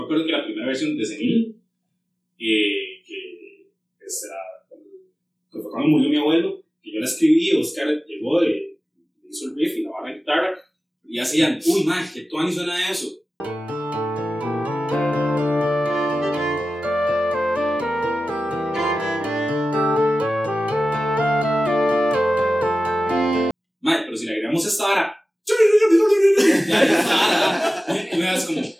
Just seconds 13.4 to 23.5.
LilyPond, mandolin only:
\new Staff \with { instrumentName = "Mandolin" } { \time 3/4 \key d \minor \tempo 4 = 124 a8 a'8 a8 cis''8 e'8 cis''8 | a8 a'8 f''8 a'8 f'8 a'8 | a8 c''8 f''8 c''8 d'8 c''8 | g8 bes'8 e''8 bes'8 e'8 bes'8 |
a8 a'8 e''8 a'8 a8 cis''8 | a8 f'8 a'8 f''8 f'8 a'8 | a8 f'8 c''8 g''8 f'8 c''8 | }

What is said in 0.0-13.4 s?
acuerdo que la primera versión de Senil, eh, que este, era, que fue cuando murió mi abuelo, que yo la escribí, Oscar llegó, eh, hizo el riff y la barra de guitarra, y hacían, uy, mae, que tuani suena eso.